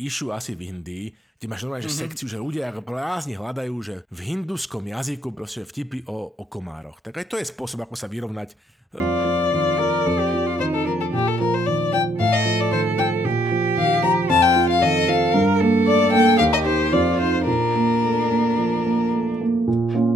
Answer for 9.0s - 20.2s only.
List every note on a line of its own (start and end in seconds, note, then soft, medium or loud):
9.00 10.03 F2 soft
9.00 9.45 F4 soft
9.00 10.57 D5 medium
9.25 9.68 F3 soft
9.51 9.79 D#3 soft
9.51 9.80 F4 soft
9.79 10.06 F3 soft
9.79 10.07 A#4 soft
10.06 11.11 F2 soft
10.06 10.20 A4 soft
10.19 10.48 G4 soft
10.34 10.76 F3 soft
10.46 10.58 F4 soft
10.59 10.87 D#3 soft
10.59 10.87 D#4 soft
10.59 10.65 C5 medium
10.74 10.86 A4 soft
10.85 11.13 F3 soft
10.85 11.13 D4 soft
10.85 10.92 A#4 soft
11.01 11.06 A4 soft
11.13 12.17 A#2 soft
11.13 11.29 G4 medium
11.28 11.40 A4 medium
11.40 11.83 F3 soft
11.40 11.56 A#4 medium
11.54 11.68 C5 medium
11.66 11.94 D#3 soft
11.66 11.93 D5 medium
11.93 12.20 F3 soft
11.93 12.01 G5 medium
12.19 13.22 A2 soft
12.19 13.26 A4 medium
12.19 12.34 F5 medium
12.33 12.62 D#5 medium
12.45 12.88 F3 soft
12.60 12.72 D5 medium
12.72 12.98 D#3 soft
12.72 12.80 C5 medium
12.98 13.25 F3 soft
12.98 13.06 G5 medium
13.25 14.26 A#2 soft
13.25 14.30 G4 medium
13.52 13.93 F3 soft
13.77 14.03 D#3 soft
13.77 14.02 F5 medium
14.03 14.30 F3 soft
14.03 14.11 A#5 medium
14.29 15.31 F2 medium
14.29 14.81 F4 medium
14.29 14.44 A5 medium
14.42 14.69 G5 medium
14.56 14.98 F3 soft
14.70 14.83 F5 medium
14.81 15.08 D#3 soft
14.81 15.35 A4 medium
14.81 15.10 D#5 medium
15.08 15.35 F3 soft
15.08 15.35 F5 medium
15.34 16.36 G2 medium
15.34 15.62 A#4 medium
15.60 16.03 A#3 soft
15.60 16.40 A4 medium
15.87 16.13 A3 soft
15.87 16.11 D5 medium
16.12 16.39 A#3 soft
16.12 16.37 G5 medium
16.38 16.91 D#2 medium
16.38 16.91 G4 medium
16.38 16.43 F5 medium
16.53 16.58 D#5 medium
16.65 16.90 D#4 soft
16.65 16.90 G4 soft
16.65 16.94 C5 medium
16.92 17.45 F2 medium
16.92 17.46 F4 medium
16.92 17.20 D5 medium
17.20 17.44 D#4 soft
17.20 17.45 F4 soft
17.20 17.46 C5 medium
17.47 18.54 A#2 soft
17.47 19.36 D4 soft
17.47 19.09 A#4 medium
17.75 18.19 A#3 soft
18.03 18.30 A3 soft
18.31 18.75 A#3 soft
18.58 19.02 F3 soft
18.86 19.30 A#3 soft
19.13 19.41 A3 soft
19.41 19.68 A#3 soft
19.68 19.93 A#2 soft
19.94 20.15 A#3 soft
19.94 20.15 C#4 soft
19.94 20.15 F4 soft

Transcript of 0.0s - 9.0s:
issue asi v Indii, kde máš normálne mm-hmm. že sekciu, že ľudia prázdne hľadajú, že v hinduskom jazyku proste vtipy o, o komároch. Tak aj to je spôsob, ako sa vyrovnať e,